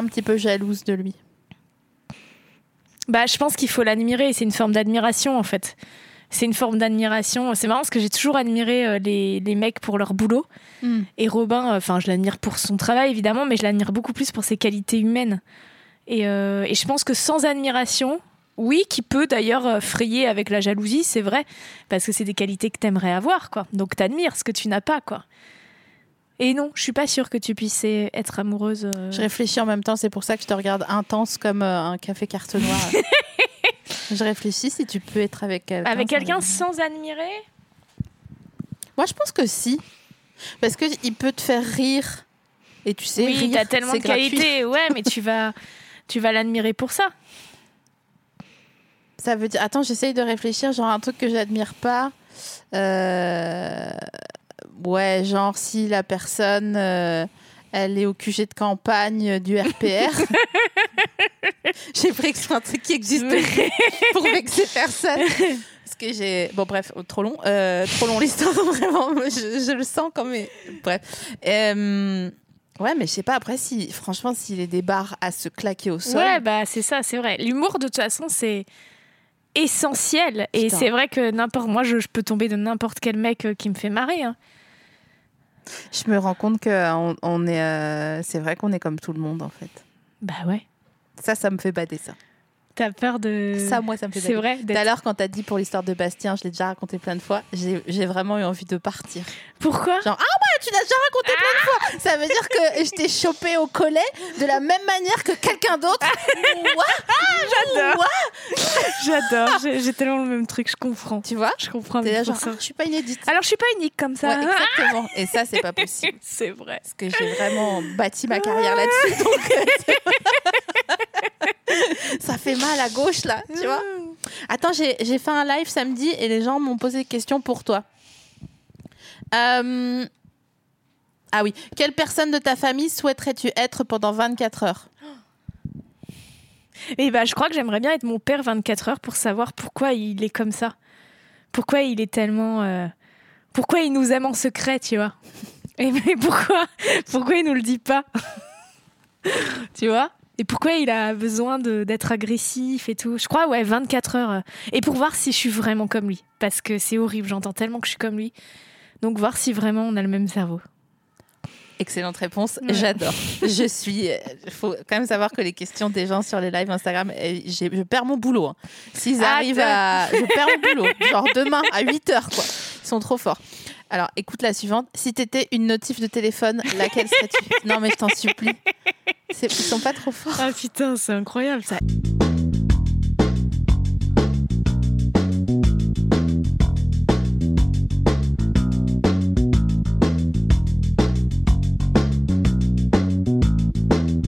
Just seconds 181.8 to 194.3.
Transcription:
Already playing: A1
181.89 closed hi-hat
182.03 A1, closed hi-hat
182.20 E2, snare, closed hi-hat
182.37 closed hi-hat
182.52 A1, closed hi-hat
182.69 E1, kick, closed hi-hat
182.86 closed hi-hat
183.03 closed hi-hat
183.19 B1, snare, closed hi-hat
183.36 closed hi-hat
183.52 E1, closed hi-hat
183.68 F#1, kick, closed hi-hat
183.85 closed hi-hat
184.01 F#1, closed hi-hat
184.17 C#2, snare, closed hi-hat
184.34 closed hi-hat
184.50 A#1, closed hi-hat
184.66 B1, kick, closed hi-hat
184.83 closed hi-hat
184.99 closed hi-hat
185.15 F#2, snare, closed hi-hat
185.32 closed hi-hat
185.48 B2, closed hi-hat
185.63 A1, kick, closed hi-hat
185.79 closed hi-hat
185.95 A1, closed hi-hat
186.12 E2, snare, closed hi-hat
186.28 closed hi-hat
186.44 F1, closed hi-hat
186.60 E1, kick, closed hi-hat
186.76 closed hi-hat
186.92 closed hi-hat
187.09 B1, snare, closed hi-hat
187.25 closed hi-hat
187.41 E2, closed hi-hat
187.57 F#1, kick, closed hi-hat
187.74 closed hi-hat
187.90 F#1, closed hi-hat
188.06 C#2, snare, closed hi-hat
188.23 closed hi-hat
188.38 A1, closed hi-hat
188.55 B1, kick, closed hi-hat
188.72 closed hi-hat
188.88 closed hi-hat
189.04 F#2, snare, closed hi-hat
189.21 closed hi-hat
189.37 B2, kick, closed hi-hat
189.53 A1, kick, closed hi-hat
189.69 closed hi-hat
189.85 A1, closed hi-hat
190.01 E2, snare, closed hi-hat
190.18 closed hi-hat
190.34 A1, closed hi-hat
190.50 E1, kick, closed hi-hat
190.67 closed hi-hat
190.83 closed hi-hat
190.98 B1, snare, closed hi-hat
191.15 closed hi-hat
191.31 F1, closed hi-hat
191.47 F#1, kick, closed hi-hat
191.63 closed hi-hat
191.80 F#1, closed hi-hat
191.95 C#2, snare, closed hi-hat
192.12 closed hi-hat
192.28 F#2, snare, closed hi-hat
192.45 B1, kick, closed hi-hat
192.61 closed hi-hat
192.78 closed hi-hat
192.93 F#2, snare, closed hi-hat
193.10 closed hi-hat
193.26 B2, closed hi-hat
193.42 A1, kick, closed hi-hat
193.59 closed hi-hat
193.75 A1, closed hi-hat
193.90 E2, snare, closed hi-hat
194.08 closed hi-hat
194.23 A1, closed hi-hat

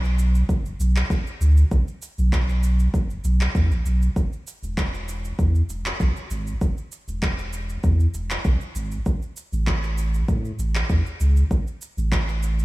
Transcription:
Already playing: B1
0.05 cabasa
0.19 cabasa
0.35 cabasa
0.49 F#1, kick, cabasa
0.66 cabasa
0.80 B1, cabasa
0.96 clap, cabasa
1.10 F#1, kick, cabasa
1.27 cabasa
1.41 D2, cabasa
1.57 cabasa
1.71 B1, kick, cabasa
1.88 cabasa
2.02 cabasa
2.18 B1, cabasa
2.33 kick, clap, cabasa
2.49 cabasa
2.63 cabasa
2.80 cabasa
2.94 F#1, kick, cabasa
3.10 cabasa
3.24 B1, cabasa
3.41 clap, cabasa
3.55 E2, kick, cabasa
3.71 A1, cabasa
3.85 B1, cabasa
4.02 cabasa
4.16 E1, kick, cabasa
4.33 cabasa
4.47 cabasa
4.63 E1, cabasa
4.78 kick, clap, cabasa
4.94 cabasa
5.09 cabasa
5.25 cabasa
5.39 E2, kick, cabasa
5.55 cabasa
5.69 E1, cabasa
5.86 clap, cabasa
6.00 B1, kick, cabasa
6.16 cabasa
6.30 G#1, cabasa
6.47 cabasa
6.61 E1, kick, cabasa
6.78 cabasa
6.92 cabasa
7.08 E1, cabasa
7.23 kick, clap, cabasa
7.39 cabasa
7.53 cabasa
7.70 cabasa
7.84 E2, kick, cabasa
8.00 cabasa
8.14 E1, cabasa
8.31 clap, cabasa
8.45 B1, kick, cabasa
8.61 cabasa
8.75 G#1, cabasa
8.92 cabasa
9.06 A1, kick, cabasa
9.22 cabasa
9.37 cabasa
9.52 A1, cabasa
9.67 kick, clap, cabasa
9.83 cabasa
9.98 cabasa
10.14 cabasa
10.28 A2, kick, cabasa
10.45 cabasa
10.59 A1, cabasa
10.75 clap, cabasa
10.90 E2, kick, cabasa
11.06 cabasa
11.20 C#2, cabasa
11.37 cabasa
11.51 A1, kick, cabasa
11.67 cabasa
11.82 cabasa
11.97 A1, cabasa
12.12 kick, clap, cabasa
12.29 cabasa
12.43 cabasa
12.59 cabasa

